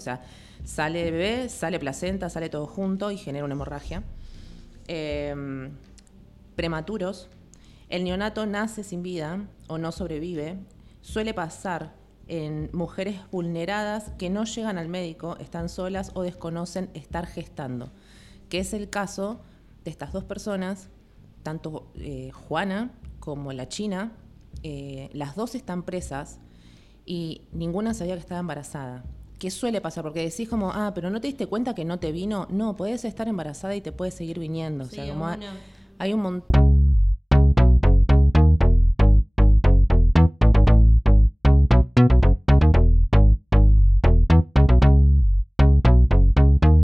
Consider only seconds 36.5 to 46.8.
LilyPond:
\new Staff \with { instrumentName = "FM bass" } { \clef bass \time 4/4 \key e \major \tempo 4 = 116 cis,8. fis,,8 r16 cis,8 b,,8 fis,,8 cis,8 dis,8 | e,,8. gis,,8 r16 gis,,8 fis,,8 e,,8 e,16 r16 a,,16 gis,,16 | a,,8. gis,,8 r16 cis,8 b,,16 r16 b,16 b,,16 fis,,16 r16 cis,16 dis,16 | e,,8. gis,,8 r16 gis,,8 fis,,8 e,,8 e,16 r16 cis,16 b,,16 |
cis,8. fis,,8 r16 cis,8 b,,8 fis,,8 cis,8 dis,8 | }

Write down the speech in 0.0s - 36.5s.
o sea, sale bebé, sale placenta, sale todo junto y genera una hemorragia. Em, prematuros, el neonato nace sin vida o no sobrevive, suele pasar en mujeres vulneradas que no llegan al médico, están solas o desconocen estar gestando, que es el caso de estas dos personas, tanto eh, Juana como la China, eh, las dos están presas y ninguna sabía que estaba embarazada. ¿Qué suele pasar? Porque decís como, ah, pero no te diste cuenta que no te vino. No, puedes estar embarazada y te puede seguir viniendo. o sea, como hay un mon-